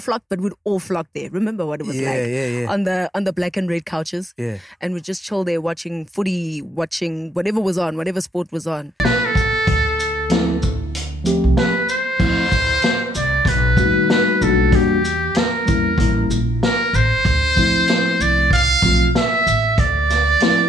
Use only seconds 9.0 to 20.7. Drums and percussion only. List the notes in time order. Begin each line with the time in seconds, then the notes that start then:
9.05 snare, closed hi-hat
9.35 kick, shaker
9.67 kick, closed hi-hat
10.00 closed hi-hat, shaker
10.30 snare, closed hi-hat
10.63 kick, shaker
10.95 closed hi-hat
11.26 closed hi-hat, shaker
11.57 snare, closed hi-hat
11.89 shaker
12.20 kick, crash
12.52 kick, closed hi-hat, shaker
12.82 snare, closed hi-hat
13.15 closed hi-hat, shaker
13.45 kick, closed hi-hat
13.77 kick, shaker
14.10 snare, closed hi-hat
14.42 shaker
14.72 kick, closed hi-hat
15.05 closed hi-hat, shaker
15.35 snare, closed hi-hat
15.68 kick, closed hi-hat, shaker
15.98 kick, closed hi-hat
16.31 shaker
16.63 snare, closed hi-hat
16.94 shaker
17.25 kick, closed hi-hat
17.57 kick, closed hi-hat, shaker
17.88 snare, closed hi-hat
18.21 shaker
18.51 kick, closed hi-hat
18.82 kick, shaker
19.15 snare, closed hi-hat
19.47 shaker
19.78 kick, closed hi-hat
20.10 snare, closed hi-hat, shaker
20.40 snare, closed hi-hat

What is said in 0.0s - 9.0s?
flock, but we'd all flock there. Remember what it was Yeah, like yeah, yeah. on the on the black and red couches. Yeah. and we'd just chill there watching footy, watching whatever was on, whatever sport was on.